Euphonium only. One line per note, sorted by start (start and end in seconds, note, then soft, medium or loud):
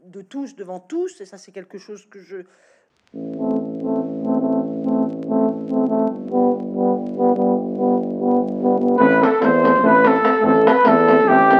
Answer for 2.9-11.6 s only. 3.38 3.58 A3 soft
3.83 4.02 A3 soft
4.22 4.40 A3 soft
4.41 4.60 A3 soft
4.85 5.04 A3 soft
5.29 5.48 A3 medium
5.70 5.87 A3 soft
5.88 6.07 A3 medium
6.31 6.50 G3 soft
6.73 6.93 G3 soft
7.16 7.34 G3 soft
7.35 7.54 G3 soft
7.79 7.97 G3 soft
8.20 8.38 G3 soft
8.61 8.79 G3 soft
8.79 8.98 G3 soft
8.99 9.08 A3 medium
9.23 9.30 A3 medium
9.42 9.51 A3 medium
9.64 9.72 A3 medium
9.83 9.92 A3 medium
10.03 10.11 A3 medium
10.23 10.30 A3 medium
10.40 10.50 A3 medium
10.64 10.72 A3 medium
10.84 10.94 A3 medium
11.08 11.16 A3 medium
11.28 11.36 A3 medium
11.50 11.57 A3 medium